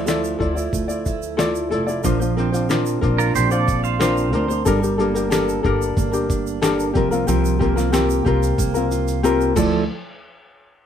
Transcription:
Already playing: upright bass D2, steel-string acoustic guitar F3 A3 F4
0.07 ukulele E4 F4 A4 D5, steel-string acoustic guitar A4, snare, shaker
0.24 shaker
0.39 upright bass D2, steel-string acoustic guitar E4, ukulele E4 F4 A4 D5, kick, shaker
0.55 ukulele E4 F4 D5, shaker
0.73 upright bass D2, steel-string acoustic guitar A3, kick, shaker
0.88 ukulele E4 F4 D5, shaker
1.06 steel-string acoustic guitar E4, kick, shaker
1.22 shaker
1.37 steel-string acoustic guitar A3, ukulele E4 F4 A4 D5, snare, shaker
1.55 shaker
1.71 upright bass F1, ukulele E4 F4 A4 D5, steel-string acoustic guitar A4, shaker
1.87 ukulele E4 F4 D5, shaker
2.04 upright bass A#1, steel-string acoustic guitar F3, ukulele D4 F4 A#4 C5, kick, shaker
2.20 ukulele D4 F4 C5, shaker
2.37 steel-string acoustic guitar C4, ukulele D4 F4 A#4 C5, shaker
2.52 ukulele D4 F4 C5, shaker
2.69 ukulele D4 F4 A#4 C5, snare, shaker
2.86 shaker
3.01 upright bass A#1, steel-string acoustic guitar D4, ukulele D4 F4 A#4 C5, kick, shaker
3.18 pedal steel guitar F4 A#4, shaker
3.35 upright bass A#1, steel-string acoustic guitar C4, pedal steel guitar G4 C5, shaker
3.51 ukulele D4 F4 C5, pedal steel guitar A4 D5, shaker
3.68 steel-string acoustic guitar D4, kick, shaker
3.84 pedal steel guitar C5 F5, shaker
3.99 steel-string acoustic guitar C4, ukulele D4 F4 A#4 C5, snare, shaker
4.17 shaker
4.33 upright bass D2, ukulele D4 F4 A#4 C5, steel-string acoustic guitar A#4, shaker
4.48 ukulele D4 C5, shaker
4.65 upright bass G1, steel-string acoustic guitar G3, ukulele D4 G4 A4 A#4, kick, shaker
4.82 ukulele D4 G4 A#4, shaker
4.98 steel-string acoustic guitar A#3, ukulele D4 G4 A4 A#4, shaker
5.15 ukulele D4 G4 A#4, shaker
5.30 ukulele D4 G4 A4 A#4, steel-string acoustic guitar A4, snare, shaker
5.49 shaker
5.63 upright bass G1, ukulele D4 G4 A4 A#4, steel-string acoustic guitar D4, kick, shaker
5.82 shaker
5.97 upright bass G1, steel-string acoustic guitar A#3, kick, shaker
6.12 ukulele D4 G4 A#4, shaker
6.30 steel-string acoustic guitar D4, kick, shaker
6.47 shaker
6.62 steel-string acoustic guitar A#3, ukulele D4 G4 A4 A#4, snare, shaker
6.80 shaker
6.94 upright bass C2, steel-string acoustic guitar F3, ukulele C4 F4 G4 A#4, kick, shaker
7.11 ukulele C4 F4 A#4, shaker
7.27 upright bass C2, steel-string acoustic guitar F3, ukulele C4 F4 G4 A#4, shaker
7.45 shaker
7.59 steel-string acoustic guitar A#3, ukulele C4 F4 G4 A#4, kick, shaker
7.76 ukulele C4 F4 A#4, snare, shaker
7.92 ukulele C4 F4 G4 A#4, steel-string acoustic guitar G4, snare, shaker
8.10 shaker
8.25 upright bass C2, ukulele C4 F4 G4 A#4, steel-string acoustic guitar F4, kick, shaker
8.43 shaker
8.58 upright bass C2, steel-string acoustic guitar A#3, kick, shaker
8.74 ukulele C4 F4 A#4, shaker
8.91 steel-string acoustic guitar F4, shaker
9.08 shaker
9.23 steel-string acoustic guitar A#3, ukulele C4 F4 G4 A#4, shaker
9.41 shaker
9.56 upright bass D2, steel-string acoustic guitar F3 A3 E4 A4, ukulele E4 F4 A4 D5, kick, crash, shaker

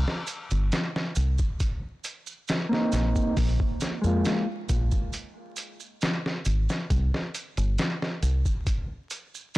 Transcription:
0.08 snare
0.27 closed hi-hat, maracas
0.51 fingered electric bass G1, closed hi-hat, maracas
0.72 snare, closed hi-hat, maracas
0.96 snare
1.15 fingered electric bass C2, closed hi-hat, maracas
1.38 kick, maracas
1.60 kick, closed hi-hat, maracas
2.04 closed hi-hat, maracas
2.27 maracas
2.48 snare, closed hi-hat, maracas
2.69 clean electric guitar A#3 C4, snare
2.74 clean electric guitar D#4
2.92 fingered electric bass A#1, snare, closed hi-hat, maracas
3.16 kick, maracas
3.37 fingered electric bass A#1, kick, open hi-hat, maracas
3.60 kick
3.80 snare, closed hi-hat, maracas
4.02 fingered electric bass F2, clean electric guitar G#3 A#3, maracas
4.06 clean electric guitar F4
4.25 snare, closed hi-hat, maracas
4.69 fingered electric bass A#1, kick, closed hi-hat, maracas
4.91 kick, maracas
5.13 closed hi-hat, maracas
5.56 closed hi-hat, maracas
5.80 maracas
6.01 snare, closed hi-hat, maracas
6.26 snare
6.45 fingered electric bass G#1, closed hi-hat, maracas
6.69 snare, maracas
6.90 fingered electric bass C2, kick, closed hi-hat, maracas
7.14 snare
7.35 closed hi-hat, maracas
7.57 fingered electric bass G1, closed hi-hat, maracas
7.78 snare, closed hi-hat, maracas
8.02 snare
8.23 fingered electric bass C2, closed hi-hat, maracas
8.46 kick, maracas
8.67 kick, closed hi-hat, maracas
9.10 closed hi-hat, maracas
9.35 maracas
9.54 maracas

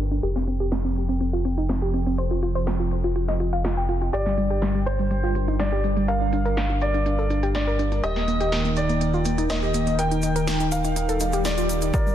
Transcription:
Already playing: analog synth bass G1, analog synth pad G3 D4 A#4 G5
0.11 synth pluck D4, closed hi-hat, shaker
0.23 analog synth bass F1, analog synth pad F3 C4 A4, synth pluck G4, closed hi-hat, shaker
0.36 synth pluck C4, snare
0.46 synth pluck C4, closed hi-hat, shaker
0.60 synth pluck G4, closed hi-hat, shaker
0.72 synth pluck C4, snare, closed hi-hat
0.84 synth pluck C4, closed hi-hat
0.96 closed hi-hat, shaker
1.09 synth pluck C4, closed hi-hat, shaker
1.21 synth pluck C4, closed hi-hat, shaker
1.33 synth pluck F4, shaker
1.45 synth pluck C4, closed hi-hat, shaker
1.58 synth pluck D#4, closed hi-hat, shaker
1.69 synth pluck C4, snare, closed hi-hat
1.82 synth pluck G4, shaker
1.94 synth pluck C4, closed hi-hat, shaker
2.06 synth pluck C4, closed hi-hat, shaker
2.18 synth pluck C5, closed hi-hat, shaker
2.30 synth pluck F4, closed hi-hat, shaker
2.43 synth pluck F4, closed hi-hat, shaker
2.55 synth pluck C5, closed hi-hat, shaker
2.67 synth pluck F4, snare, closed hi-hat
2.79 synth pluck F4, closed hi-hat, shaker
2.91 closed hi-hat, shaker
3.03 synth pluck F4, closed hi-hat, shaker
3.15 synth pluck F4, closed hi-hat, shaker
3.28 synth pluck D#5, snare, shaker
3.40 synth pluck F4, closed hi-hat, shaker
3.53 synth pluck F5, closed hi-hat, shaker
3.64 synth pluck F4, snare, closed hi-hat, shaker
3.77 synth pluck G5, shaker
3.89 synth pluck F4, closed hi-hat, shaker
4.02 synth pluck F4, closed hi-hat, shaker
4.13 analog synth bass G1, analog synth pad G3 D4 A#4 G5, synth pluck G4, grand piano D5, closed hi-hat, shaker
4.26 synth pluck G3, snare, shaker
4.38 synth pluck G3, closed hi-hat, shaker
4.50 synth pluck G4, closed hi-hat, shaker
4.62 synth pluck G3, snare, closed hi-hat, shaker
4.75 synth pluck G3, closed hi-hat, shaker
4.86 grand piano C5, closed hi-hat, shaker
4.99 synth pluck G3, closed hi-hat, shaker
5.11 synth pluck G3, closed hi-hat, shaker
5.24 synth pluck F4, shaker
5.35 synth pluck G3, closed hi-hat, shaker
5.48 synth pluck D#4, closed hi-hat, shaker
5.59 synth pluck G3, grand piano D5, snare, closed hi-hat, shaker
5.72 synth pluck G4, shaker
5.84 synth pluck G3, closed hi-hat, shaker
5.96 synth pluck G3, closed hi-hat, shaker
6.08 synth pluck A#4, grand piano F5, analog synth pad F5, closed hi-hat, shaker
6.21 synth pluck D4, shaker
6.32 synth pluck D4, closed hi-hat, shaker
6.45 synth pluck A#4, closed hi-hat, shaker
6.57 synth pluck D4, snare, closed hi-hat, shaker
6.69 synth pluck D4, closed hi-hat, shaker
6.80 grand piano D5, closed hi-hat, shaker
6.94 synth pluck D4, closed hi-hat, shaker
7.06 synth pluck D4, closed hi-hat, shaker
7.18 synth pluck A4, shaker
7.30 synth pluck D4, closed hi-hat, shaker
7.43 synth pluck G4, closed hi-hat, shaker
7.55 synth pluck D4, grand piano D5, snare, closed hi-hat, shaker
7.67 synth pluck A#4, shaker
7.79 synth pluck D4, closed hi-hat, shaker
7.92 synth pluck D4, closed hi-hat, shaker
8.03 analog synth bass D#1, analog synth pad D#3 D#4 G5, synth pluck G4, grand piano D#5, closed hi-hat, shaker
8.16 synth pluck A#3, snare, shaker
8.28 synth pluck A#3, closed hi-hat, shaker
8.41 synth pluck G4, closed hi-hat, shaker
8.52 synth pluck A#3, snare, closed hi-hat, shaker
8.65 synth pluck A#3, closed hi-hat, shaker
8.76 grand piano D5, closed hi-hat, shaker
8.89 synth pluck A#3, closed hi-hat, shaker
9.01 synth pluck A#3, closed hi-hat, shaker
9.14 synth pluck F4, shaker
9.25 synth pluck A#3, closed hi-hat, shaker
9.38 synth pluck D#4, closed hi-hat, shaker
9.49 synth pluck A#3, grand piano D#5, snare, closed hi-hat, shaker
9.62 synth pluck G4, shaker
9.74 synth pluck A#3, closed hi-hat, shaker
9.87 synth pluck A#3, closed hi-hat, shaker
9.99 synth pluck A#4, grand piano G5, closed hi-hat, shaker
10.11 synth pluck D#4, closed hi-hat, shaker
10.22 synth pluck D#4, closed hi-hat, shaker
10.36 synth pluck A#4, closed hi-hat, shaker
10.47 synth pluck D#4, snare, closed hi-hat, shaker
10.60 synth pluck D#4, closed hi-hat, shaker
10.72 grand piano F5, closed hi-hat, shaker
10.84 synth pluck D#4, closed hi-hat, shaker
10.96 synth pluck D#4, closed hi-hat, swell, shaker
11.09 synth pluck A4, closed hi-hat, shaker
11.20 synth pluck D#4, closed hi-hat, shaker
11.32 synth pluck G4, closed hi-hat, shaker
11.45 synth pluck D#4, grand piano D5, snare, closed hi-hat, shaker
11.58 synth pluck F4, closed hi-hat, shaker
11.69 synth pluck D#4, closed hi-hat, shaker
11.81 synth pluck D#4, closed hi-hat, shaker
11.94 analog synth bass G1, analog synth pad A#3 D4 G4, synth pluck G4, grand piano A#4 D5, kick, closed hi-hat, riser, shaker
12.06 synth pluck G3, shaker

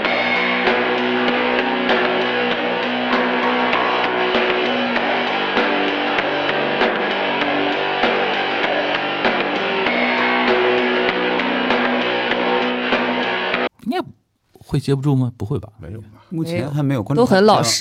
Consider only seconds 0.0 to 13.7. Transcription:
0.02 fingered electric bass B1, distorted electric guitar B2 F#3 B3, kick, crash
0.34 fingered electric bass B1, distorted electric guitar F#3 B3, ride
0.64 distorted electric guitar B2 F#3 B3, fingered electric bass B2, snare, ride
0.97 distorted electric guitar F#3 B3, ride
1.14 snare
1.27 fingered electric bass B1, distorted electric guitar B2 F#3 B3, kick, ride
1.58 fingered electric bass F#2, distorted electric guitar B3, kick, ride
1.62 distorted electric guitar F#3
1.89 fingered electric bass F#1, distorted electric guitar B2 F#3, snare, ride
1.93 distorted electric guitar B3
2.05 kick
2.19 fingered electric bass B1, distorted electric guitar F#3 B3, ride
2.51 fingered electric bass B1, distorted electric guitar B2 F#3 B3, kick, ride
2.81 fingered electric bass B1, distorted electric guitar B3, ride
2.85 distorted electric guitar F#3
3.11 fingered electric bass B1, distorted electric guitar B2 F#3, snare, ride
3.16 distorted electric guitar B3
3.41 fingered electric bass B1, distorted electric guitar B3, ride
3.46 distorted electric guitar F#3
3.58 snare
3.73 fingered electric bass B1, distorted electric guitar B2 F#3 B3, kick, ride
4.04 distorted electric guitar F#3 B3, kick, ride
4.34 fingered electric bass B1, distorted electric guitar B2 F#3 B3, snare, ride
4.50 kick
4.65 fingered electric bass F#1, distorted electric guitar F#3 B3, ride
4.95 fingered electric bass G1, distorted electric guitar G2 D3 G3, kick, ride
5.26 fingered electric bass G1, distorted electric guitar D3 G3, ride
5.56 fingered electric bass G2, distorted electric guitar G2, snare, ride
5.60 distorted electric guitar D3 G3
5.88 distorted electric guitar D3 G3, ride
6.04 snare
6.18 fingered electric bass G1, distorted electric guitar G2 D3 G3, kick, ride
6.49 fingered electric bass D2, distorted electric guitar D3 G3, kick, ride
6.80 fingered electric bass D2, distorted electric guitar G2 D3 G3, snare, ride
6.96 kick
7.11 fingered electric bass G1, distorted electric guitar D3 G3, ride
7.41 fingered electric bass G1, distorted electric guitar G2 D3 G3, kick, ride
7.72 fingered electric bass G1, distorted electric guitar D3 G3, ride
8.02 fingered electric bass G1, distorted electric guitar G2 D3 G3, snare, ride
8.33 fingered electric bass G1, distorted electric guitar D3 G3, ride
8.49 snare
8.62 fingered electric bass G1, distorted electric guitar G2 D3 G3, kick, ride
8.93 distorted electric guitar D3 G3, kick, ride
9.24 fingered electric bass G1, distorted electric guitar G2 D3 G3, snare, ride
9.40 kick
9.54 fingered electric bass A#1, distorted electric guitar D3 G3, ride
9.84 fingered electric bass B1, distorted electric guitar B2 F#3 B3, kick, crash
10.17 fingered electric bass B1, distorted electric guitar F#3 B3, ride
10.47 distorted electric guitar B2 F#3 B3, fingered electric bass B2, snare, ride
10.78 distorted electric guitar B3, ride
10.82 distorted electric guitar F#3
10.93 snare
11.08 fingered electric bass B1, distorted electric guitar B2 F#3, kick, ride
11.12 distorted electric guitar B3
11.38 fingered electric bass F#2, distorted electric guitar F#3 B3, kick, ride
11.67 fingered electric bass F#1, distorted electric guitar B2 F#3 B3, snare, ride
11.85 kick
11.98 fingered electric bass B1, distorted electric guitar F#3 B3, ride
12.27 fingered electric bass B1, distorted electric guitar B2 F#3 B3, ride
12.31 kick
12.59 fingered electric bass B1, distorted electric guitar F#3 B3, ride
12.89 fingered electric bass B1, distorted electric guitar B2 F#3 B3, snare, ride
13.21 fingered electric bass B1, distorted electric guitar F#3 B3, ride
13.53 fingered electric bass B1, distorted electric guitar B2 F#3 B3, kick, ride

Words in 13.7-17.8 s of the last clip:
应该会接不住吗？不会吧？没有吧？目前还没有观众都很老实。